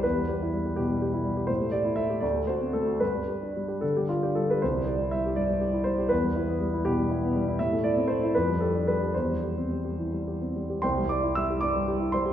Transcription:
X:1
M:6/8
L:1/16
Q:3/8=78
K:C
V:1 name="Grand piano"
B6 G6 | c2 d2 e2 d2 c2 A2 | B6 A G F G A B | c2 d2 e2 d4 c2 |
B6 G6 | e2 d2 c2 B2 A2 B2 | c8- c2 z2 | [cgc']2 [dd']2 [ee']2 [dd']4 [cc']2 |]
V:2 name="Grand piano"
E,, G, G E G, G B,, G, G E G, G | A,, A, G E A, G D,, A, ^F C A, F | G,, G, G D G, G D, G, G D G, G | C,, G, G E G, G G,, G, G E G, G |
E,, G, E B, G, E B,, G, E B, G, E | A,, A, E C A, E F,, G, G D G, G | E,, G, G C G, G E, G, G C G, G | C,, G, G E G, G G,, G, G E G, G |]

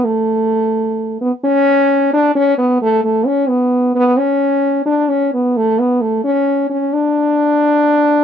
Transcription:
X:1
M:6/8
L:1/8
Q:3/8=87
K:Dlyd
V:1 name="French horn"
A,4- A, B, | C3 D C B, | A, A, C B,2 B, | C3 D C B, |
A, B, A, C2 C | D6 |]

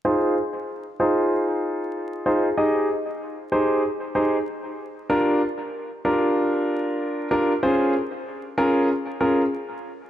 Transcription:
X:1
M:4/4
L:1/8
Q:"Swing 16ths" 1/4=95
K:Fm
V:1 name="Grand piano"
[EFAc] z2 [EFAc]4 [EFAc] | [EGAe] z2 [EGAc] z [EGAc] z2 | [=DFGB] z2 [DFGB]4 [DFGB] | [DFAc] z2 [DFAB] z [DFAB] z2 |]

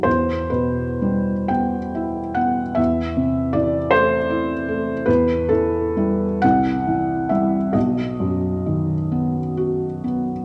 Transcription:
X:1
M:12/8
L:1/8
Q:3/8=45
K:Em
V:1 name="Felt piano"
c B2 g2 f e2 d c3 | B A2 f2 e ^d4- d z |]
V:2 name="Felt piano" clef=bass
E,, B,, G, B, E B, E,, C, E, A, E A, | E,, E, [G,E] C,, E, [G,E] B,,, F,, ^D, B, F B, |]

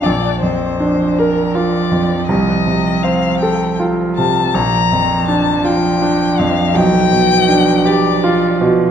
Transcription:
X:1
M:6/8
L:1/8
Q:3/8=54
K:Bb
V:1 name="Violin"
d c2 B d2 | e2 f g z a | b2 a g2 f | g3 d2 z |]
V:2 name="Grand piano" clef=bass
B,,, F,, D B F F,, | C,, C, C A F C, | B,,, F,, D F D F,, | =B,,, =B,, D G F B,, |]
V:3 name="Cello" clef=bass
F,6- | F,6 | F,6- | F,6 |]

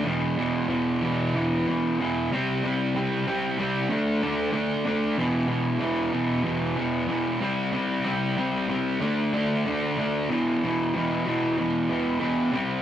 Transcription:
X:1
M:4/4
L:1/8
Q:1/4=94
K:Em
V:1 name="Distorted electric guitar" clef=bass
[E,,B,,E,] [E,,B,,E,] [E,,B,,E,] [E,,B,,E,] [E,,B,,E,] [E,,B,,E,] [E,,B,,E,] [C,G,C] | [C,G,C] [C,G,C] [C,G,C] [C,G,C] [D,A,D] [D,A,D] [D,A,D] [D,A,D] | [E,,B,,E,] [E,,B,,E,] [E,,B,,E,] [E,,B,,E,] [E,,B,,E,] [E,,B,,E,] [E,,B,,E,] [C,G,C] | [C,G,C] [C,G,C] [C,G,C] [C,G,C] [D,A,D] [D,A,D] [D,A,D] [D,A,D] |
[E,,B,,E,] [E,,B,,E,] [E,,B,,E,] [E,,B,,E,] [E,,B,,E,] [E,,B,,E,] [E,,B,,E,] [C,G,C] |]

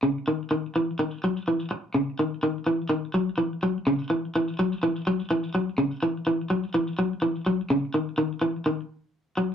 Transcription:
X:1
M:4/4
L:1/8
Q:"Swing 16ths" 1/4=126
K:C#m
V:1 name="Clean electric guitar" clef=bass
C, D, D, E, D, F, E, z | C, D, D, E, D, F, E, F, | C, E, E, F, E, F, E, F, | C, E, E, F, E, F, E, F, |
C, D, D, E, D, z2 F, |]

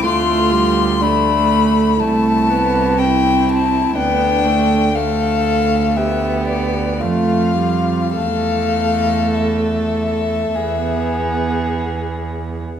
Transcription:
X:1
M:4/4
L:1/8
Q:1/4=59
K:Ddor
V:1 name="Violin"
c'2 b2 a2 g a | g2 f2 e d f2 | f2 e4 z2 |]
V:2 name="Violin"
F2 D2 E2 E2 | D2 A2 G2 F2 | A4 ^G4 |]
V:3 name="Viola"
A, G, A,2 A, B, C2 | B, A, A,2 B,2 A, G, | A,4 B,4 |]
V:4 name="Cello" clef=bass
D,,4 C,,4 | D,,6 F,,2 | E,,4 E,,4 |]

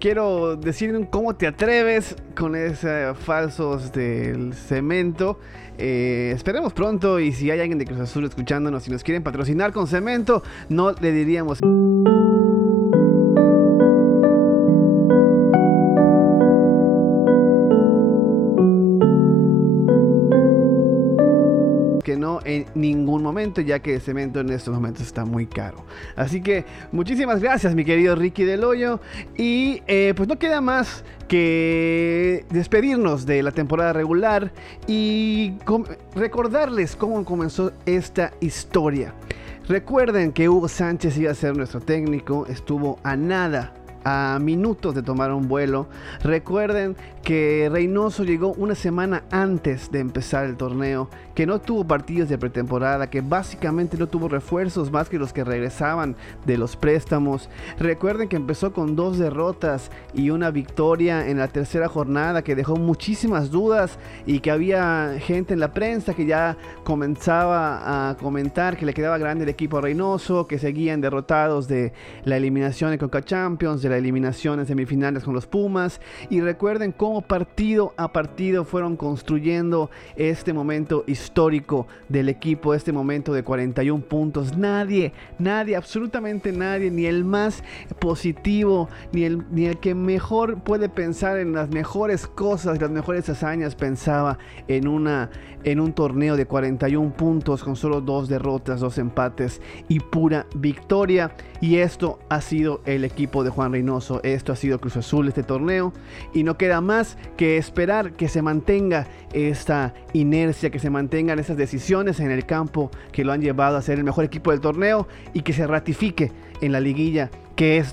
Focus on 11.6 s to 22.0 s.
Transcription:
X:1
M:4/4
L:1/16
Q:"Swing 16ths" 1/4=69
K:Em
V:1 name="Tine electric piano"
[G,G]2 [A,A]4 [B,B]2 [Dd]2 [B,B]2 [Dd]3 z | [B,B]2 [Ff]2 [Dd]2 [B,B]4 [B,B]2 [A,A]3 z | [F,F]2 [A,A]4 [B,B]2 [Cc]4 [Dd]3 z |]
V:2 name="Tine electric piano" clef=bass
z6 [E,G,D]8 [E,G,D]2 | z2 [E,G,D]6 z8 | z2 [D,F,C]12- [D,F,C]2 |]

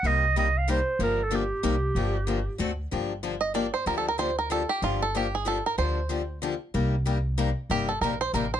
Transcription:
X:1
M:3/4
L:1/8
Q:"Swing" 1/4=188
K:Gm
V:1 name="Clarinet"
e2 e f c2 | B A G4- | G4 z2 | z6 |
z6 | z6 | z6 | z6 |
z6 |]
V:2 name="Five-string banjo"
z6 | z6 | z6 | z3 e d c |
(3B A B c B A G | F A G _A =A B | c4 z2 | z6 |
G A B c B c |]
V:3 name="Steel-string acoustic guitar"
[C,G,B,EG] z [C,G,B,EG] z [C,G,B,EG] z | [D,F,B,DG] z [D,F,B,DG] z [C,G,B,EG] z | [D,F,B,DG] z [D,F,B,DG] z [D,A,C^FA] z | [D,F,B,DG] z [D,F,B,DG] z [D,F,B,DG] z |
[D,F,B,DG] z [D,F,B,DG] z [D,F,B,DG] z | [D,F,B,DG] z [D,F,B,DG] z [D,F,B,DG] z | [D,F,B,DG] z [D,F,B,DG] z [D,F,B,DG] z | [C,G,B,EG] z [C,G,B,EG] z [C,G,B,EG] z |
[C,G,B,EG] z [C,G,B,EG] z [C,G,B,EG] z |]
V:4 name="Upright bass" clef=bass
C,,6 | G,,,4 C,,2 | G,,,4 D,,2 | G,,,6 |
D,,6 | G,,,6 | D,,6 | C,,6 |
G,,,2 B,,,2 A,,,2 |]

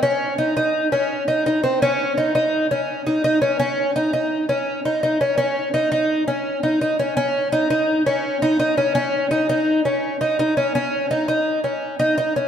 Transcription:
X:1
M:5/4
L:1/8
Q:1/4=168
K:Db
V:1 name="Twelve-string acoustic guitar"
D2 E E2 D2 E E C | D2 E E2 D2 E E D | D2 E E2 D2 E E D | D2 E E2 D2 E E D |
D2 E E2 D2 E E D | D2 E E2 D2 E E D | D2 E E2 D2 E E D |]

